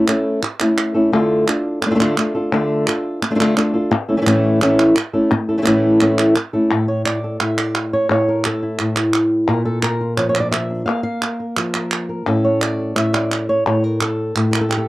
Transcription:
0.07 nylon-string guitar A3 C#4 E4 A4, clap
0.43 muted nylon-string guitar stroke, clap
0.60 nylon-string guitar A3 C#4 E4 A4, clap
0.77 clap
0.94 nylon-string guitar A3 C#4 E4 A4
1.12 nylon-string guitar D3 A3 D4 F4 A4
1.47 nylon-string guitar D4 F4 A4, clap
1.82 muted nylon-string guitar stroke, clap
1.86 nylon-string guitar A3 D4 F4 A4
1.91 nylon-string guitar A3 D4 F4 A4
1.95 nylon-string guitar A3 D4 F4 A4
2.00 nylon-string guitar D3 A3 D4 F4 A4, clap
2.17 nylon-string guitar A3 D4 F4 A4, clap
2.35 nylon-string guitar D4 F4 A4
2.52 nylon-string guitar D3 A3 D4 F4 A4
2.87 nylon-string guitar D4 F4 A4, clap
3.22 muted nylon-string guitar stroke, clap
3.31 nylon-string guitar A3 D4 F4 A4
3.35 nylon-string guitar A3 D4 F4 A4
3.40 nylon-string guitar D3 A3 D4 F4 A4, clap
3.56 nylon-string guitar A3 D4 F4 A4, clap
3.74 nylon-string guitar D4 F4 A4
3.91 muted nylon-string guitar stroke
4.08 nylon-string guitar A3 C#4 E4 A4
4.17 nylon-string guitar E3 A3 C#4 E4 A4
4.22 nylon-string guitar E3 A3 C#4 E4 A4
4.26 nylon-string guitar A2 E3 A3 C#4 E4 A4, clap
4.61 nylon-string guitar A2 E3 A3 C#4 E4 A4, clap
4.79 clap
4.96 muted nylon-string guitar stroke, clap
5.13 nylon-string guitar A3 C#4 E4 A4
5.32 muted nylon-string guitar stroke
5.49 nylon-string guitar A3 C#4 E4 A4
5.58 nylon-string guitar E3 A3 C#4 E4 A4
5.62 nylon-string guitar E3 A3 C#4 E4 A4, clap
5.67 nylon-string guitar A2 E3 A3 C#4 E4 A4
6.01 nylon-string guitar A2 E3 A3 C#4 E4 A4, clap
6.18 clap
6.36 muted nylon-string guitar stroke, clap
6.53 nylon-string guitar A3 C#4 E4 A4
6.71 nylon-string guitar A2 A4
6.88 nylon-string guitar C#5
7.05 nylon-string guitar D5, clap
7.24 nylon-string guitar A4
7.40 nylon-string guitar A2 E5, clap
7.58 nylon-string guitar D5, clap
7.75 clap
7.93 nylon-string guitar C#5
8.09 nylon-string guitar A2 C#5
8.28 nylon-string guitar A#4
8.44 nylon-string guitar A4, clap
8.63 nylon-string guitar E4
8.79 nylon-string guitar A2, clap
8.96 clap
9.14 clap
9.48 nylon-string guitar A#2 A#4
9.65 nylon-string guitar A4
9.83 nylon-string guitar A#4, clap
10.01 nylon-string guitar F4
10.17 nylon-string guitar F3 C#5, clap
10.29 nylon-string guitar C#5
10.35 nylon-string guitar D4, clap
10.40 nylon-string guitar D5
10.51 nylon-string guitar E5, clap
10.70 nylon-string guitar D4
10.86 nylon-string guitar A#3 F5
11.03 nylon-string guitar F5
11.22 nylon-string guitar A#4, clap
11.40 nylon-string guitar A#4
11.57 nylon-string guitar F3, clap
11.74 nylon-string guitar A#4, clap
11.91 clap
12.09 nylon-string guitar A#4
12.26 nylon-string guitar A2 C#4 A4
12.45 nylon-string guitar C#5
12.62 nylon-string guitar D5, clap
12.80 nylon-string guitar A4
12.96 nylon-string guitar A2 E5, clap
13.13 nylon-string guitar D5, clap
13.31 clap
13.49 nylon-string guitar C#5
13.66 nylon-string guitar A2 C#5
13.84 nylon-string guitar A#4
14.01 nylon-string guitar A4, clap
14.35 nylon-string guitar A2, clap
14.51 nylon-string guitar A#4, clap
14.61 nylon-string guitar A4
14.69 nylon-string guitar G4, clap
14.77 nylon-string guitar A4

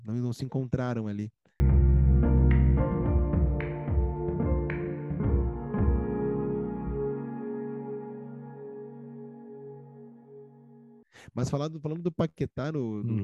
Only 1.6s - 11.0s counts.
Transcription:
Already playing: fingered electric bass C2, analog synth pad D3 A#3 F4, hollow-body jazz guitar A#3 D4 F4 C5
1.69 kick, high conga
1.84 cabasa
1.97 muted conga, cabasa
2.10 high conga, cabasa
2.23 fingered electric bass C2, hollow-body jazz guitar A#3 D4 F4 A#4
2.38 muted conga, cabasa
2.51 finger snap, high conga, cabasa
2.65 cabasa
2.77 fingered electric bass A#1, hollow-body jazz guitar A#3 D4 F4 C5
2.91 muted conga, high conga, cabasa
3.02 hollow-body jazz guitar A#3 D4, analog synth pad A4, kick
3.06 hollow-body jazz guitar F4 D5, cabasa
3.20 cabasa
3.33 kick, muted conga, high conga, low conga
3.47 low conga, cabasa
3.60 finger snap, cabasa
3.75 cabasa
3.88 kick, muted conga, high conga
4.02 cabasa
4.16 cabasa
4.28 muted conga, high conga, cabasa
4.40 hollow-body jazz guitar A#3 D4, kick
4.44 hollow-body jazz guitar F4 C5
4.57 cabasa
4.70 finger snap, high conga, cabasa
4.83 muted conga, cabasa
5.10 high conga, cabasa
5.20 hollow-body jazz guitar G#3 C#4, kick
5.24 fingered electric bass A#1, analog synth pad C#3 A#3 G#4, hollow-body jazz guitar F4
5.29 hollow-body jazz guitar A#4
5.74 hollow-body jazz guitar G#3 C#4
5.78 fingered electric bass A#1, hollow-body jazz guitar F4, kick
5.83 hollow-body jazz guitar A#4

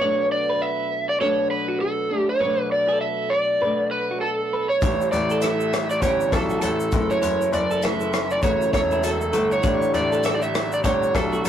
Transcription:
Already playing: electric slide guitar C#5
0.00 nylon-string guitar B2 F#3 A3, clean electric guitar D5
0.04 nylon-string guitar D4
0.32 electric slide guitar D5
0.50 clean electric guitar B4
0.62 electric slide guitar E5
1.09 electric slide guitar D5
1.20 nylon-string guitar B2 F#3 A3 D4, clean electric guitar A4, electric slide guitar C#5
1.51 electric slide guitar B4
1.68 clean electric guitar F#4
1.81 electric slide guitar A4
2.11 nylon-string guitar F#3 A3 D4
2.29 electric slide guitar C#5
2.40 nylon-string guitar B2 F#3 A3, clean electric guitar B4
2.45 nylon-string guitar D4
2.72 electric slide guitar D5
2.88 clean electric guitar A4
3.01 electric slide guitar E5
3.30 electric slide guitar D5
3.61 nylon-string guitar B2 F#3 A3, clean electric guitar B4
3.66 nylon-string guitar D4
3.91 electric slide guitar B4
4.11 clean electric guitar F#4
4.21 electric slide guitar A4, clean electric guitar A4
4.53 clean electric guitar B4
4.69 electric slide guitar C#5
4.81 grand piano A1, nylon-string guitar A2 E3 G3, clean electric guitar C#5, kick, closed hi-hat, shaker
4.86 nylon-string guitar E4
5.01 shaker
5.12 grand piano A1, electric slide guitar D5, closed hi-hat, shaker
5.30 clean electric guitar A4, shaker
5.42 electric slide guitar E5, cross-stick, closed hi-hat, shaker
5.61 shaker
5.73 cross-stick, closed hi-hat, shaker
5.90 electric slide guitar D5, shaker
6.02 grand piano G1, nylon-string guitar A2 E3 G3 C#4 E4, clean electric guitar G4, electric slide guitar C#5, kick, closed hi-hat, shaker
6.21 shaker
6.32 grand piano B1, electric slide guitar A4, kick, cross-stick, closed hi-hat, shaker
6.50 clean electric guitar F#4, shaker
6.62 grand piano A1, electric slide guitar A4, closed hi-hat, shaker
6.80 shaker
6.92 grand piano F#1, nylon-string guitar F#2 C#3 E3 A3 E4, kick, closed hi-hat, shaker
7.11 electric slide guitar C#5, shaker
7.22 grand piano F#1, clean electric guitar C#5, closed hi-hat, shaker
7.42 shaker
7.53 grand piano F#1, electric slide guitar D5, closed hi-hat, shaker
7.71 clean electric guitar A4, shaker
7.82 nylon-string guitar C#3 E3 A3 E4, electric slide guitar E5, cross-stick, closed hi-hat, shaker
8.01 shaker
8.13 cross-stick, closed hi-hat, shaker
8.31 electric slide guitar D5, shaker
8.42 grand piano A1, nylon-string guitar F#2 C#3 E3 A3 E4, clean electric guitar F#4, electric slide guitar C#5, kick, closed hi-hat, shaker
8.62 shaker
8.73 grand piano E1, electric slide guitar C#5, kick, cross-stick, closed hi-hat, shaker
8.91 clean electric guitar E4, shaker
9.04 clean electric guitar F#4, electric slide guitar A4, closed hi-hat, shaker
9.21 shaker
9.33 grand piano G1, nylon-string guitar E3 A3 E4, clean electric guitar A4, closed hi-hat, shaker
9.52 electric slide guitar C#5, shaker
9.62 grand piano A1, nylon-string guitar A2 D3 G3 D4, clean electric guitar D5, kick, closed hi-hat, shaker
9.67 nylon-string guitar E4
9.82 shaker
9.94 grand piano A1, electric slide guitar D5, closed hi-hat, shaker
10.12 clean electric guitar A4, shaker
10.23 electric slide guitar E5, cross-stick, closed hi-hat, shaker
10.35 electric slide guitar D5
10.42 electric slide guitar E5, shaker
10.55 cross-stick, closed hi-hat, shaker
10.72 electric slide guitar D5, shaker
10.84 grand piano G1, nylon-string guitar A2 D3 G3 D4 E4, clean electric guitar G4, electric slide guitar C#5, kick, closed hi-hat, shaker
11.03 shaker
11.15 grand piano B1, electric slide guitar A4, kick, cross-stick, closed hi-hat, shaker
11.33 clean electric guitar F#4, shaker
11.45 grand piano A1, closed hi-hat, shaker

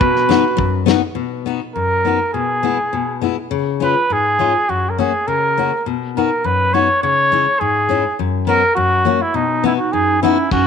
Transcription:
Already playing: clarinet F#4, trumpet B4
0.00 steel-string acoustic guitar B2, kick
0.16 snare
0.29 steel-string acoustic guitar B3 D#4 F#4, snare, hi-hat pedal
0.57 steel-string acoustic guitar F#2, kick
0.86 steel-string acoustic guitar B3 D#4 F#4, snare, hi-hat pedal
1.15 steel-string acoustic guitar B2
1.46 steel-string acoustic guitar B3 D#4 F#4
1.75 steel-string acoustic guitar F#2, trumpet A#4
2.05 steel-string acoustic guitar B3 D#4 F#4
2.34 steel-string acoustic guitar B2, trumpet G#4
2.63 steel-string acoustic guitar G#3 B3 E4
2.93 steel-string acoustic guitar B2
3.21 steel-string acoustic guitar G#3 B3 E4
3.51 steel-string acoustic guitar C#3
3.80 steel-string acoustic guitar G#3 C#4 F4, trumpet B4
4.10 steel-string acoustic guitar G#2, trumpet G#4
4.39 steel-string acoustic guitar G#3 C#4 F4
4.69 steel-string acoustic guitar F#2, trumpet F#4
4.90 trumpet A#4
4.98 steel-string acoustic guitar A#3 C#4 F#4, trumpet G#4
5.27 steel-string acoustic guitar C#3, trumpet A#4
5.58 steel-string acoustic guitar A#3 C#4 F#4
5.86 steel-string acoustic guitar B2
6.17 steel-string acoustic guitar B3 D#4 F#4, trumpet A#4
6.44 steel-string acoustic guitar F#2, trumpet B4
6.74 steel-string acoustic guitar B3 D#4 F#4, trumpet C#5
7.03 steel-string acoustic guitar C#3, trumpet C#5
7.32 steel-string acoustic guitar G#3 C#4 E4
7.60 steel-string acoustic guitar G#2, trumpet G#4
7.89 steel-string acoustic guitar G#3 C#4 E4
8.19 steel-string acoustic guitar F#2
8.47 steel-string acoustic guitar B3 C#4 F#4, trumpet A#4
8.75 steel-string acoustic guitar F#2, trumpet F#4
9.05 steel-string acoustic guitar A#3 C#4 F#4
9.21 trumpet E4
9.34 steel-string acoustic guitar B2, trumpet D#4
9.64 steel-string acoustic guitar B3 D#4 F#4, clarinet C#4, trumpet E4
9.78 clarinet D#4, trumpet F#4
9.92 steel-string acoustic guitar F#2, clarinet D#4, trumpet G#4
10.22 steel-string acoustic guitar B3 D#4 F#4, clarinet C#4, trumpet E4
10.51 steel-string acoustic guitar F#2, clarinet C#4, trumpet F#4, kick, crash

